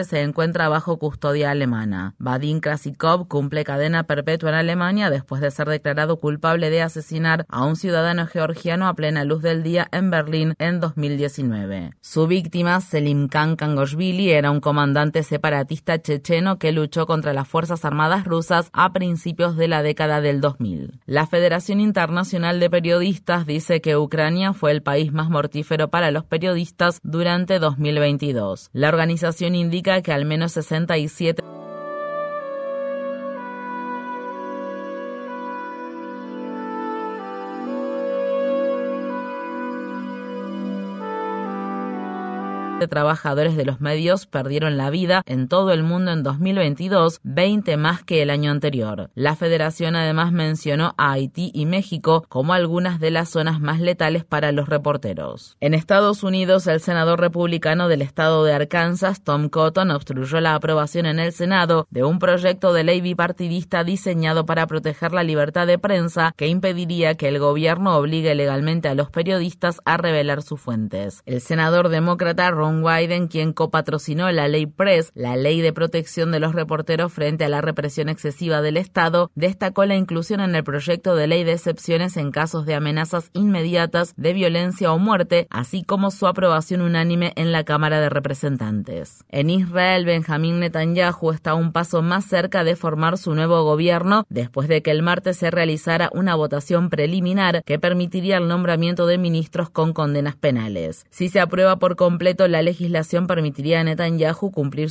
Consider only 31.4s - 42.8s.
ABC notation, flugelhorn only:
X:1
M:4/4
L:1/8
Q:1/4=63
K:Glyd
V:1 name="Flugelhorn"
d2 c2 B2 c2 | B z A2 G c3 | B3 z A G F G |]